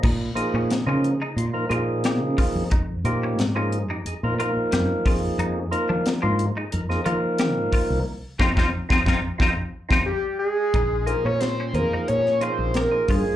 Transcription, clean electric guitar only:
\new Staff \with { instrumentName = "Clean electric guitar" } { \time 4/4 \key bes \dorian \tempo 4 = 90 ees'8 r16 des'8 des'8 ees'8 r16 f'8 g'8 f'8 | ees'8 r16 des'8 des'8 ees'8 r16 f'8 g'8 f'8 | ees'8 r16 d'8 d'8 ees'8 r16 f'8 g'8 f'8 | r8 <c' ees' f'>16 <c' ees' f'>16 r16 <c' ees' f'>16 <c' ees' f'>16 r16 <c' ees' f'>16 r8 <c' ees' f'>16 r4 |
ees'8 r16 des'8 des'8 ees'8 r16 f'8 g'8 f'8 | }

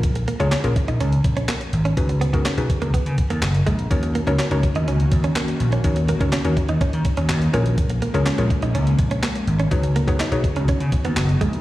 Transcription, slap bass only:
\new Staff \with { instrumentName = "Slap bass" } { \clef bass \time 4/4 \key ees \minor \tempo 4 = 124 bes,,8. des,16 r16 bes,,16 r16 bes,,16 des,8 bes,,8 r8 aes,,8 | des,8. des,16 r16 ces,16 r16 des,16 r16 des16 r16 ees,16 ges,,8 bes,,8 | ees,8. des,16 r16 des,16 r16 ees,16 des,8 ees,8 r8 bes,,8 | ees,8. des,16 r16 ees,16 r16 ees,16 r16 ees16 r16 ees,16 ees,8 bes,,8~ |
bes,,8. des,16 r16 bes,,16 r16 bes,,16 des,8 bes,,8 r8 aes,,8 | des,8. des,16 r16 ces,16 r16 des,16 r16 des16 r16 ees,16 ges,,8 bes,,8 | }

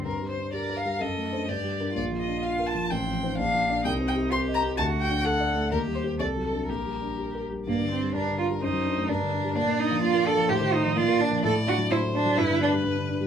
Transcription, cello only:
\new Staff \with { instrumentName = "Cello" } { \time 2/4 \key g \minor \tempo 4 = 127 r4 bes'4 | a'4 g'4 | f'2 | c'4 d'4 |
ees'4 g'4 | fis'4 a'4 | g'4 a'4 | g'4. r8 |
bes8 c'8 d'8 f'8 | ees'4 d'4 | d'8 ees'8 f'8 a'8 | g'8 ees'8 f'8 d'8 |
\key g \major a'8 fis'8 e'8 d'8 | e'8 d'8 r4 | }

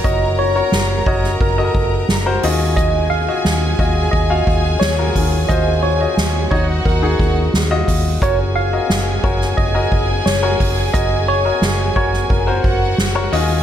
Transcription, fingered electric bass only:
\new Staff \with { instrumentName = "Fingered electric bass" } { \clef bass \time 4/4 \key ges \lydian \tempo 4 = 88 ges,,4 ges,,8 ges,,8 ges,,8 ges,,8 ges,,8 ees,8~ | ees,4 ees,8 ees,8 ees,8 ees,8 ees,8 ees,8 | ees,4 ees,8 ees,8 ees,8 ees,8 ees,8 ees,8 | ges,,4 ges,,8 ges,,8 ges,,8 ges,,8 ges,,8 ges,,8 |
ges,,4 ges,,8 ges,,8 ges,,8 ges,,8 ges,,8 ees,8 | }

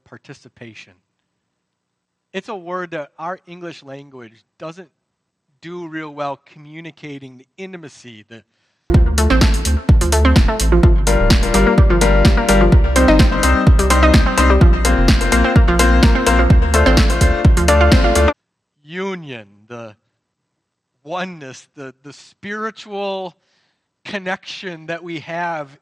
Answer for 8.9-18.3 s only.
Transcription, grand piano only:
\new Staff \with { instrumentName = "Grand piano" } { \time 4/4 \key d \phrygian \tempo 4 = 127 r1 | r8 <g d' f' bes'>8. <g d' f' bes'>16 <g d' f' bes'>16 r8. <g d' f' bes'>4 <g d' f' bes'>16 r16 | r8 <g c' ees' c''>8. <g c' ees' c''>16 <g c' ees' c''>16 r8. <g c' ees' c''>4 <g c' ees' c''>16 r16 | r8 <bes c' f' c''>8. <bes c' f' c''>16 <bes c' f' c''>16 r8. <bes c' f' c''>4 <bes c' f' c''>16 r16 |
r8 <a d' f' c''>8. <a d' f' c''>16 <a d' f' c''>16 r8. <a d' f' d''>4 <a d' f' d''>16 r16 | }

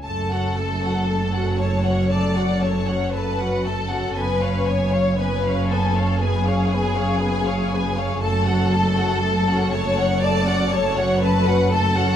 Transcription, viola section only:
\new Staff \with { instrumentName = "Viola section" } { \time 4/4 \key fis \minor \tempo 4 = 59 <a a'>16 <cis' fis'>16 <a a'>16 <cis' fis'>16 <a a'>16 <cis' fis'>16 <a a'>16 <cis' fis'>16 <a a'>16 <cis' fis'>16 <a a'>16 <cis' fis'>16 <a a'>16 <cis' fis'>16 <a a'>16 <cis' fis'>16 | <b b'>16 <cis' cis''>16 <b b'>16 <cis' cis''>16 <b b'>16 <cis' cis''>16 <b b'>16 <cis' cis''>16 <b b'>16 <cis' cis''>16 <b b'>16 <cis' cis''>16 <b b'>16 <cis' cis''>16 <b b'>16 <cis' cis''>16 | <a a'>16 <cis' fis'>16 <a a'>16 <cis' fis'>16 <a a'>16 <cis' fis'>16 <a a'>16 <cis' fis'>16 <a a'>16 <cis' fis'>16 <a a'>16 <cis' fis'>16 <a a'>16 <cis' fis'>16 <a a'>16 <cis' fis'>16 | }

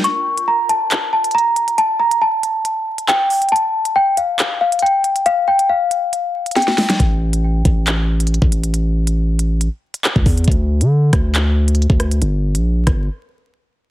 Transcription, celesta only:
\new Staff \with { instrumentName = "Celesta" } { \time 4/4 \key g \dorian \tempo 4 = 138 cis'''4 bes''8 a''4 a''8 bes''4 | a''8 bes''8 a''2 g''4 | a''4 g''8 f''4 f''8 g''4 | f''8 g''8 f''2 g''4 |
r1 | r1 | r1 | r1 | }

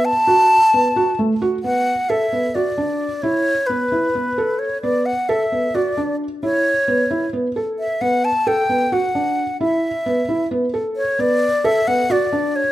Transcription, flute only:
\new Staff \with { instrumentName = "Flute" } { \time 7/8 \key b \minor \tempo 4 = 132 a''2~ a''8 r4 | fis''4 e''4 d''4. | cis''4 b'2 cis''8 | d''8 fis''8 e''4 d''4 r8 |
cis''2 r4 e''8 | fis''8 a''8 g''4 fis''4. | e''2 r4 cis''8 | d''4 e''8 fis''8 d''4 cis''8 | }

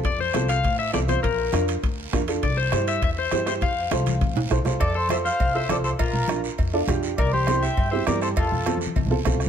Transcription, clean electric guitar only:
\new Staff \with { instrumentName = "Clean electric guitar" } { \time 4/4 \key f \major \tempo 4 = 202 d''8 c''4 f''4 e''8 d''8 c''8 | bes'4. r2 r8 | d''8 c''4 e''8 e''8 c''4 c''8 | f''2.~ f''8 r8 |
a'8 a'8 c''8 c''4 c''8 a'8 a'8 | f'4. r2 r8 | bes'8 g'4 e''4 c''8 bes'8 a'8 | f'4. r2 r8 | }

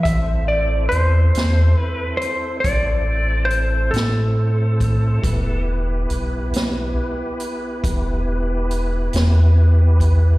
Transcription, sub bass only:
\new Staff \with { instrumentName = "Sub bass" } { \clef bass \time 12/8 \key e \minor \tempo 4. = 46 a,,4 e,8 e,8 r4 a,,4. a,4. | e,,4 b,,8 b,,8 r4 e,,4. e,4. | }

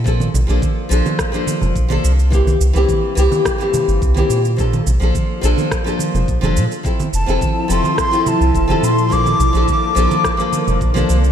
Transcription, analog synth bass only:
\new Staff \with { instrumentName = "Analog synth bass" } { \clef bass \time 4/4 \key bes \lydian \tempo 4 = 106 bes,8 bes,,16 bes,,16 r8 bes,,16 r4 f,,16 bes,,16 r16 c,8~ | c,8 c,16 c,16 r8 c,16 r4 g,,16 c,16 r16 bes,8~ | bes,8 bes,,16 bes,,16 r8 bes,,16 r4 f,,16 bes,,16 f,,16 bes,16 r16 | r8 f,,16 f,,16 r8 f,,16 r4 c,16 f,,16 r16 bes,8~ |
bes,8 bes,,16 bes,,16 r8 bes,,16 r4 f,,16 bes,,16 r16 c,8 | }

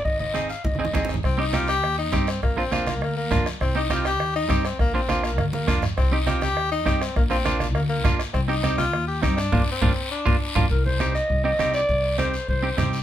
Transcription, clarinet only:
\new Staff \with { instrumentName = "Clarinet" } { \time 4/4 \key c \minor \tempo 4 = 203 ees''8 ees''4 f''8 ees''8 ees''4 r8 | r1 | r1 | r1 |
r1 | r1 | r1 | r1 |
r1 | bes'8 c''4 ees''4 ees''4 d''8~ | d''4 c''4 c''4. r8 | }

